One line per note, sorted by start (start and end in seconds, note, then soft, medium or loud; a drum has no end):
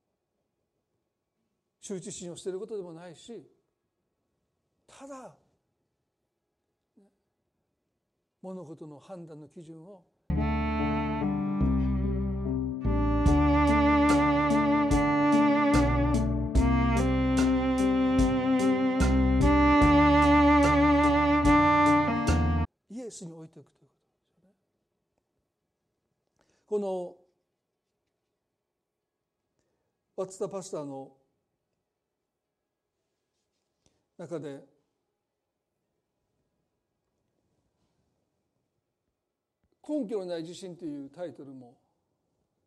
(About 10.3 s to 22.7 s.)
10.30 11.38 D2 medium
10.30 10.37 D3 medium
10.37 10.78 D3 soft
10.37 11.24 A3 medium
10.79 11.19 D3 soft
11.21 11.60 D3 soft
11.21 12.45 G3 medium
11.60 12.68 C2 medium
11.60 12.43 C3 soft
12.04 12.84 G3 soft
12.45 13.25 C3 soft
12.84 13.20 A1 medium
12.84 13.25 G3 soft
12.84 14.87 D4 medium
13.25 14.91 D2 medium
13.25 14.08 D3 medium
13.25 kick medium
13.25 closed hi-hat medium
13.67 14.48 A3 soft
13.67 closed hi-hat soft
14.09 14.89 D3 soft
14.09 cross-stick medium
14.09 closed hi-hat medium
14.50 15.31 A3 soft
14.50 closed hi-hat soft
14.91 15.62 A1 medium
14.91 15.71 D3 medium
14.91 16.11 D4 medium
14.91 kick medium
14.91 closed hi-hat medium
15.32 16.12 A3 soft
15.32 closed hi-hat soft
15.73 16.44 B1 medium
15.73 16.52 D3 soft
15.73 cross-stick medium
15.73 closed hi-hat medium
16.14 16.54 A3 soft
16.14 closed hi-hat soft
16.54 18.18 C2 medium
16.54 17.35 C3 medium
16.54 kick medium
16.54 closed hi-hat medium
16.59 17.01 A#3 medium
16.95 17.78 G3 soft
16.95 19.41 C4 medium
16.95 closed hi-hat medium
17.37 18.17 C3 medium
17.37 cross-stick medium
17.37 closed hi-hat medium
17.78 18.58 G3 soft
17.78 closed hi-hat soft
18.18 18.89 G2 medium
18.18 18.97 C3 medium
18.18 kick medium
18.18 closed hi-hat medium
18.59 19.39 G3 medium
18.59 closed hi-hat soft
18.99 19.71 C2 medium
18.99 19.79 C3 medium
18.99 cross-stick medium
18.99 closed hi-hat medium
19.40 19.80 G3 medium
19.40 21.42 D4 loud
19.40 kick medium
19.40 closed hi-hat soft
19.80 21.45 D2 medium
19.80 20.21 D3 medium
19.80 kick medium
19.80 closed hi-hat medium
20.22 20.63 D3 medium
20.22 closed hi-hat soft
20.63 21.02 D3 medium
20.63 cross-stick medium
20.63 closed hi-hat medium
21.03 21.44 D3 soft
21.03 closed hi-hat soft
21.45 22.16 F2 medium
21.45 21.84 D3 medium
21.45 22.09 D4 medium
21.45 kick medium
21.45 closed hi-hat medium
21.86 22.25 D3 soft
21.86 closed hi-hat soft
22.08 22.65 A#3 medium
22.27 22.65 E2 medium
22.27 22.65 D3 soft
22.27 cross-stick medium
22.27 closed hi-hat medium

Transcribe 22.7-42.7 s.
イエスに置いておくということですよね。このワツタパスターの中で「根拠のない自信」というタイトルも